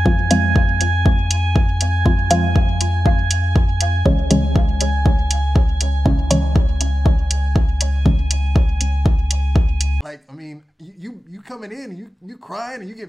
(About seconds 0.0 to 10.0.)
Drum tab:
HH |-x-x-x-x|-x-x-x-x|-x-x-x-x|-x-x-x-x|
BD |o-o-o-o-|o-o-o-o-|o-o-o-o-|o-o-o-o-|

HH |-x-x-x-x|
BD |o-o-o-o-|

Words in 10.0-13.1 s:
Like I mean, you you, you coming in and you you crying and you get